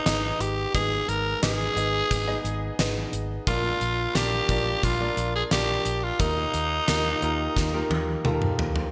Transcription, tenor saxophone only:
0, 0, Header, 1, 2, 480
1, 0, Start_track
1, 0, Key_signature, -3, "major"
1, 0, Tempo, 681818
1, 524, Time_signature, 4, 2, 24, 8
1, 6278, End_track
2, 0, Start_track
2, 0, Title_t, "Tenor saxophone"
2, 0, Program_c, 0, 66
2, 0, Note_on_c, 0, 63, 102
2, 289, Note_on_c, 0, 67, 97
2, 299, Note_off_c, 0, 63, 0
2, 523, Note_off_c, 0, 67, 0
2, 527, Note_on_c, 0, 68, 120
2, 766, Note_on_c, 0, 70, 110
2, 777, Note_off_c, 0, 68, 0
2, 1005, Note_off_c, 0, 70, 0
2, 1009, Note_on_c, 0, 68, 116
2, 2178, Note_off_c, 0, 68, 0
2, 2447, Note_on_c, 0, 65, 115
2, 2924, Note_on_c, 0, 67, 118
2, 2935, Note_off_c, 0, 65, 0
2, 3406, Note_on_c, 0, 65, 109
2, 3416, Note_off_c, 0, 67, 0
2, 3765, Note_off_c, 0, 65, 0
2, 3770, Note_on_c, 0, 68, 101
2, 3823, Note_off_c, 0, 68, 0
2, 3888, Note_on_c, 0, 67, 107
2, 4248, Note_on_c, 0, 65, 100
2, 4259, Note_off_c, 0, 67, 0
2, 4366, Note_on_c, 0, 63, 111
2, 4376, Note_off_c, 0, 65, 0
2, 6045, Note_off_c, 0, 63, 0
2, 6278, End_track
0, 0, End_of_file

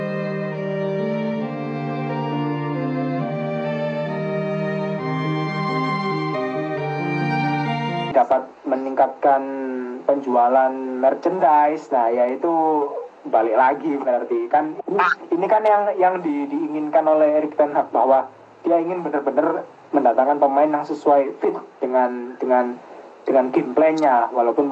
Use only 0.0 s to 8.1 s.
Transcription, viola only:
0, 0, Header, 1, 2, 480
1, 0, Start_track
1, 0, Tempo, 884956
1, 773, Time_signature, 4, 2, 24, 8
1, 2217, Tempo, 934579
1, 2697, Tempo, 878477
1, 4388, End_track
2, 0, Start_track
2, 0, Title_t, "Viola"
2, 0, Program_c, 0, 41
2, 0, Note_on_c, 0, 55, 39
2, 294, Note_off_c, 0, 55, 0
2, 298, Note_on_c, 0, 55, 43
2, 532, Note_on_c, 0, 57, 50
2, 540, Note_off_c, 0, 55, 0
2, 774, Note_on_c, 0, 58, 46
2, 782, Note_off_c, 0, 57, 0
2, 1257, Note_on_c, 0, 62, 47
2, 1265, Note_off_c, 0, 58, 0
2, 1494, Note_on_c, 0, 60, 53
2, 1502, Note_off_c, 0, 62, 0
2, 1737, Note_on_c, 0, 58, 45
2, 1745, Note_off_c, 0, 60, 0
2, 2216, Note_off_c, 0, 58, 0
2, 2219, Note_on_c, 0, 55, 44
2, 2689, Note_off_c, 0, 55, 0
2, 2691, Note_on_c, 0, 48, 55
2, 2820, Note_on_c, 0, 51, 49
2, 2828, Note_off_c, 0, 48, 0
2, 2942, Note_on_c, 0, 55, 50
2, 2950, Note_off_c, 0, 51, 0
2, 3058, Note_on_c, 0, 60, 45
2, 3066, Note_off_c, 0, 55, 0
2, 3172, Note_on_c, 0, 55, 49
2, 3180, Note_off_c, 0, 60, 0
2, 3292, Note_on_c, 0, 51, 50
2, 3301, Note_off_c, 0, 55, 0
2, 3412, Note_on_c, 0, 48, 49
2, 3420, Note_off_c, 0, 51, 0
2, 3532, Note_on_c, 0, 51, 47
2, 3541, Note_off_c, 0, 48, 0
2, 3650, Note_off_c, 0, 51, 0
2, 3653, Note_on_c, 0, 50, 51
2, 3772, Note_on_c, 0, 53, 51
2, 3780, Note_off_c, 0, 50, 0
2, 3892, Note_on_c, 0, 58, 49
2, 3900, Note_off_c, 0, 53, 0
2, 4014, Note_on_c, 0, 62, 48
2, 4022, Note_off_c, 0, 58, 0
2, 4134, Note_on_c, 0, 58, 46
2, 4142, Note_off_c, 0, 62, 0
2, 4257, Note_on_c, 0, 53, 48
2, 4265, Note_off_c, 0, 58, 0
2, 4384, Note_off_c, 0, 53, 0
2, 4388, End_track
0, 0, End_of_file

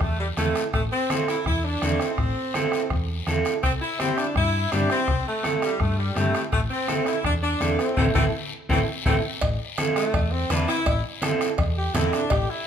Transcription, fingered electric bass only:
0, 0, Header, 1, 2, 480
1, 0, Start_track
1, 0, Key_signature, 0, "minor"
1, 0, Tempo, 361446
1, 981, Time_signature, 4, 2, 24, 8
1, 16822, End_track
2, 0, Start_track
2, 0, Title_t, "Fingered electric bass"
2, 0, Program_c, 0, 33
2, 14, Note_on_c, 0, 40, 86
2, 401, Note_off_c, 0, 40, 0
2, 494, Note_on_c, 0, 40, 88
2, 689, Note_off_c, 0, 40, 0
2, 978, Note_on_c, 0, 33, 97
2, 1171, Note_off_c, 0, 33, 0
2, 1937, Note_on_c, 0, 40, 88
2, 2323, Note_off_c, 0, 40, 0
2, 2423, Note_on_c, 0, 40, 82
2, 2615, Note_off_c, 0, 40, 0
2, 2901, Note_on_c, 0, 33, 94
2, 3094, Note_off_c, 0, 33, 0
2, 3859, Note_on_c, 0, 40, 84
2, 4246, Note_off_c, 0, 40, 0
2, 4341, Note_on_c, 0, 40, 85
2, 4535, Note_off_c, 0, 40, 0
2, 4827, Note_on_c, 0, 36, 100
2, 5019, Note_off_c, 0, 36, 0
2, 5784, Note_on_c, 0, 43, 90
2, 6170, Note_off_c, 0, 43, 0
2, 6281, Note_on_c, 0, 43, 87
2, 6468, Note_off_c, 0, 43, 0
2, 6745, Note_on_c, 0, 36, 96
2, 6939, Note_off_c, 0, 36, 0
2, 7701, Note_on_c, 0, 43, 85
2, 8089, Note_off_c, 0, 43, 0
2, 8183, Note_on_c, 0, 43, 85
2, 8378, Note_off_c, 0, 43, 0
2, 8668, Note_on_c, 0, 33, 100
2, 8861, Note_off_c, 0, 33, 0
2, 9621, Note_on_c, 0, 40, 93
2, 10009, Note_off_c, 0, 40, 0
2, 10115, Note_on_c, 0, 40, 89
2, 10306, Note_off_c, 0, 40, 0
2, 10587, Note_on_c, 0, 33, 88
2, 10768, Note_off_c, 0, 33, 0
2, 10828, Note_on_c, 0, 33, 82
2, 11008, Note_off_c, 0, 33, 0
2, 11544, Note_on_c, 0, 33, 94
2, 11726, Note_off_c, 0, 33, 0
2, 12029, Note_on_c, 0, 33, 96
2, 12209, Note_off_c, 0, 33, 0
2, 12505, Note_on_c, 0, 33, 94
2, 12700, Note_off_c, 0, 33, 0
2, 13466, Note_on_c, 0, 40, 91
2, 13852, Note_off_c, 0, 40, 0
2, 13944, Note_on_c, 0, 40, 88
2, 14138, Note_off_c, 0, 40, 0
2, 14423, Note_on_c, 0, 33, 101
2, 14617, Note_off_c, 0, 33, 0
2, 15389, Note_on_c, 0, 40, 97
2, 15772, Note_off_c, 0, 40, 0
2, 15862, Note_on_c, 0, 40, 95
2, 16056, Note_off_c, 0, 40, 0
2, 16347, Note_on_c, 0, 33, 108
2, 16538, Note_off_c, 0, 33, 0
2, 16822, End_track
0, 0, End_of_file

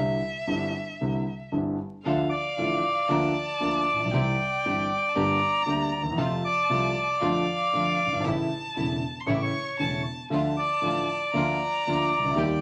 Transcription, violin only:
0, 0, Header, 1, 2, 480
1, 0, Start_track
1, 0, Key_signature, -1, "minor"
1, 0, Tempo, 516796
1, 1903, Time_signature, 4, 2, 24, 8
1, 11716, End_track
2, 0, Start_track
2, 0, Title_t, "Violin"
2, 0, Program_c, 0, 40
2, 0, Note_on_c, 0, 76, 83
2, 1419, Note_off_c, 0, 76, 0
2, 1897, Note_on_c, 0, 77, 82
2, 2863, Note_on_c, 0, 81, 102
2, 2877, Note_off_c, 0, 77, 0
2, 3819, Note_on_c, 0, 79, 93
2, 3833, Note_off_c, 0, 81, 0
2, 4725, Note_on_c, 0, 81, 68
2, 4739, Note_off_c, 0, 79, 0
2, 4777, Note_on_c, 0, 82, 111
2, 4791, Note_off_c, 0, 81, 0
2, 5741, Note_on_c, 0, 81, 99
2, 5755, Note_off_c, 0, 82, 0
2, 6683, Note_off_c, 0, 81, 0
2, 6689, Note_on_c, 0, 77, 101
2, 7655, Note_on_c, 0, 81, 108
2, 7669, Note_off_c, 0, 77, 0
2, 8547, Note_on_c, 0, 84, 71
2, 8561, Note_off_c, 0, 81, 0
2, 8613, Note_on_c, 0, 85, 117
2, 8627, Note_off_c, 0, 84, 0
2, 9095, Note_off_c, 0, 85, 0
2, 9099, Note_on_c, 0, 81, 91
2, 9545, Note_off_c, 0, 81, 0
2, 9578, Note_on_c, 0, 81, 99
2, 10498, Note_off_c, 0, 81, 0
2, 10532, Note_on_c, 0, 82, 105
2, 11490, Note_on_c, 0, 79, 99
2, 11504, Note_off_c, 0, 82, 0
2, 11716, Note_off_c, 0, 79, 0
2, 11716, End_track
0, 0, End_of_file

